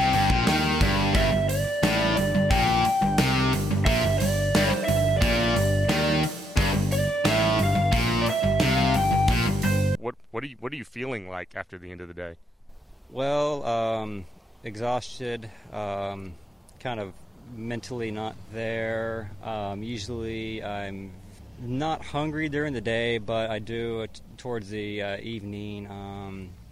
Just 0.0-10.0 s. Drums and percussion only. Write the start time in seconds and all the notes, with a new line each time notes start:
0.13 open hi-hat
0.30 kick
0.47 snare, open hi-hat
0.81 kick, open hi-hat
1.15 kick, open hi-hat
1.49 open hi-hat
1.83 snare, open hi-hat
2.17 open hi-hat
2.51 kick, open hi-hat
2.85 open hi-hat
3.18 snare, open hi-hat
3.53 open hi-hat
3.86 kick, open hi-hat
4.20 open hi-hat
4.55 snare, open hi-hat
4.88 open hi-hat
5.22 kick, open hi-hat
5.56 open hi-hat
5.89 snare, open hi-hat
6.23 open hi-hat
6.57 kick, open hi-hat
6.92 open hi-hat
7.25 snare, open hi-hat
7.59 open hi-hat
7.93 kick, open hi-hat
8.26 open hi-hat
8.60 snare, open hi-hat
8.94 open hi-hat
9.28 kick, open hi-hat
9.62 open hi-hat